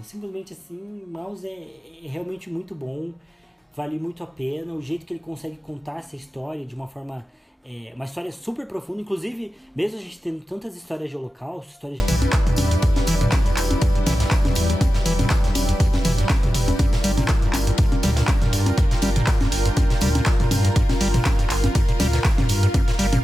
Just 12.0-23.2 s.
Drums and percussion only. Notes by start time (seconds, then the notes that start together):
12.08 mid tom, open hi-hat, ride, tambourine
12.22 closed hi-hat, tambourine, high conga
12.33 kick, snare, clap, closed hi-hat, ride, tambourine
12.46 closed hi-hat, mid tom, tambourine
12.56 mid tom, open hi-hat, ride, tambourine, high conga
12.71 closed hi-hat, tambourine
12.82 kick, closed hi-hat, ride, tambourine
12.96 snare, closed hi-hat, tambourine, high conga
13.07 open hi-hat, ride, tambourine
13.21 closed hi-hat, mid tom, tambourine
13.32 kick, snare, clap, closed hi-hat, ride, tambourine, high conga
13.46 closed hi-hat, tambourine
13.57 clap, open hi-hat, ride, tambourine
13.71 closed hi-hat, tambourine, high conga
13.81 kick, closed hi-hat, ride, tambourine
13.95 closed hi-hat, tambourine
14.06 snare, mid tom, open hi-hat, ride, tambourine, high conga
14.20 snare, closed hi-hat, tambourine
14.31 kick, snare, clap, closed hi-hat, ride, tambourine
14.45 snare, closed hi-hat, mid tom, tambourine, high conga
14.55 open hi-hat, ride, tambourine
14.69 closed hi-hat, tambourine
14.81 kick, closed hi-hat, ride, tambourine, high conga
14.94 snare, closed hi-hat, tambourine
15.06 open hi-hat, ride, tambourine
15.19 closed hi-hat, mid tom, ride, tambourine, high conga
15.30 kick, snare, clap, closed hi-hat, ride, tambourine
15.44 snare, closed hi-hat, tambourine
15.55 open hi-hat, ride, tambourine, high conga
15.68 closed hi-hat, tambourine
15.80 kick, closed hi-hat, ride, tambourine
15.93 snare, closed hi-hat, tambourine, high conga
16.05 mid tom, open hi-hat, ride, tambourine
16.18 closed hi-hat, tambourine
16.29 kick, snare, clap, closed hi-hat, ride, tambourine, high conga
16.43 closed hi-hat, mid tom, tambourine
16.54 mid tom, open hi-hat, ride, tambourine
16.68 closed hi-hat, tambourine, high conga
16.79 kick, closed hi-hat, ride, tambourine, high conga
16.93 snare, closed hi-hat, tambourine
17.04 open hi-hat, ride, tambourine
17.17 closed hi-hat, mid tom, tambourine, high conga
17.29 kick, snare, clap, closed hi-hat, ride, tambourine
17.42 closed hi-hat, tambourine
17.53 clap, open hi-hat, ride, tambourine, high conga
17.67 closed hi-hat
17.78 kick, closed hi-hat, ride, tambourine
17.92 closed hi-hat, tambourine, high conga
18.03 snare, mid tom, open hi-hat, ride, tambourine
18.16 snare, closed hi-hat, tambourine
18.28 kick, snare, clap, closed hi-hat, ride, tambourine, high conga
18.42 snare, closed hi-hat, mid tom, tambourine
18.53 open hi-hat, ride, tambourine
18.66 closed hi-hat, tambourine, high conga
18.78 kick, closed hi-hat, ride, tambourine
18.91 snare, closed hi-hat, tambourine
19.02 open hi-hat, ride, tambourine, high conga
19.16 closed hi-hat, mid tom, ride, tambourine
19.27 kick, snare, clap, closed hi-hat, ride, tambourine
19.40 snare, closed hi-hat, tambourine, high conga
19.52 open hi-hat, ride, tambourine
19.65 closed hi-hat, tambourine
19.76 kick, closed hi-hat, ride, tambourine, high conga
19.90 snare, closed hi-hat, tambourine
20.01 mid tom, open hi-hat, ride, tambourine
20.15 closed hi-hat, tambourine, high conga
20.26 kick, snare, clap, closed hi-hat, ride, tambourine
20.40 closed hi-hat, mid tom, tambourine
20.51 mid tom, open hi-hat, ride, tambourine, high conga
20.65 closed hi-hat, tambourine
20.76 kick, closed hi-hat, ride, tambourine
20.89 snare, closed hi-hat, tambourine, high conga
21.01 open hi-hat, ride, tambourine
21.14 closed hi-hat, mid tom, tambourine
21.25 kick, snare, clap, closed hi-hat, ride, tambourine, high conga
21.39 closed hi-hat, tambourine
21.50 clap, open hi-hat, ride, tambourine
21.64 closed hi-hat, tambourine, high conga
21.75 kick, closed hi-hat, ride, tambourine
21.89 closed hi-hat, tambourine
21.99 snare, mid tom, open hi-hat, ride, tambourine, high conga
22.13 snare, closed hi-hat, tambourine
22.25 kick, snare, clap, closed hi-hat, ride, tambourine
22.38 snare, closed hi-hat, mid tom, tambourine, high conga
22.49 open hi-hat, ride, tambourine
22.63 closed hi-hat, tambourine
22.74 kick, closed hi-hat, ride, tambourine, high conga
22.88 snare, closed hi-hat, tambourine
22.99 open hi-hat, ride, tambourine
23.12 closed hi-hat, mid tom, ride, tambourine, high conga